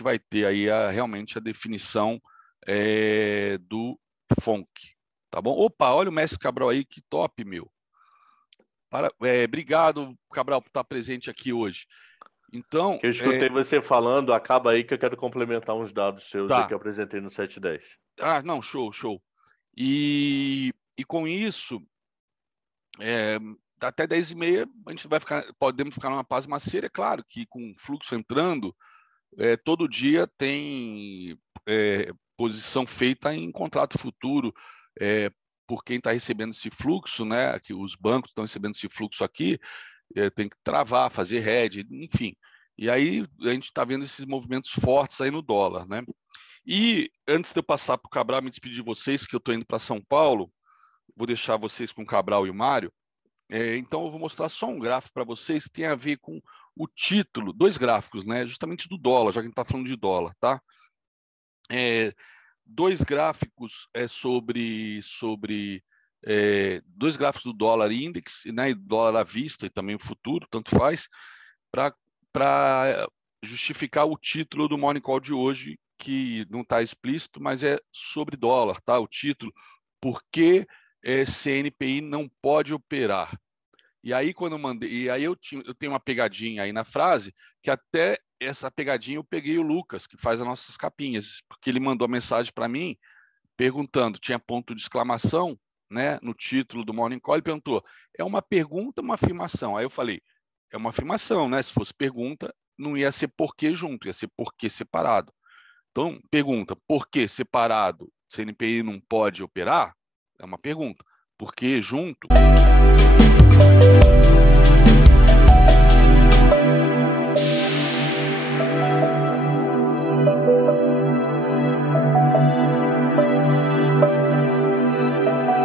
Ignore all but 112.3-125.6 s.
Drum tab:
HH |x-x---x-x---x-x-|x-x---x-x---x-x-|x-x---x---------|----------------|
SD |------r-o--r----|--------o-------|------r---------|----------------|
BD |----------o-----|o---------o---o-|----------------|----------------|

HH |----------------|----------------|----------------|----------------|
SD |----------------|----------------|----------------|----------------|
BD |----------------|----------------|----------------|----------------|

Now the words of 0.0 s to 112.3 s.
vai ter aí a, realmente a definição é, do FONC, tá bom? Opa, olha o Mestre Cabral aí, que top, meu. Para, é, obrigado, Cabral, por estar presente aqui hoje. Então. Eu escutei é... você falando, acaba aí que eu quero complementar uns dados seus tá. que eu apresentei no 710. Ah, não, show, show. E, e com isso, é, até 10 e meia a gente vai ficar, podemos ficar numa paz maceira, é claro que com fluxo entrando, é, todo dia tem é, posição feita em contrato futuro é, por quem está recebendo esse fluxo, né? Que os bancos estão recebendo esse fluxo aqui, tem que travar, fazer hedge, enfim. E aí a gente está vendo esses movimentos fortes aí no dólar, né? E antes de eu passar para o Cabral, me despedir de vocês, que eu estou indo para São Paulo, vou deixar vocês com o Cabral e o Mário. É, então eu vou mostrar só um gráfico para vocês que tem a ver com o título, dois gráficos, né? Justamente do dólar, já que a gente está falando de dólar, tá? É, dois gráficos é, sobre, sobre é, dois gráficos do dólar index, né, e dólar à vista e também o futuro, tanto faz, para justificar o título do Morning Call de hoje, que não está explícito, mas é sobre dólar, tá? O título, por que é, CNPI não pode operar? E aí, quando eu mandei, e aí eu, tinha, eu tenho uma pegadinha aí na frase, que até essa pegadinha eu peguei o Lucas, que faz as nossas capinhas, porque ele mandou a mensagem para mim perguntando, tinha ponto de exclamação, né, no título do Morning Call, ele perguntou: é uma pergunta uma afirmação? Aí eu falei: é uma afirmação, né? Se fosse pergunta, não ia ser porquê junto, ia ser porquê separado. Então, pergunta, por que separado CNPI não pode operar? É uma pergunta. Porque junto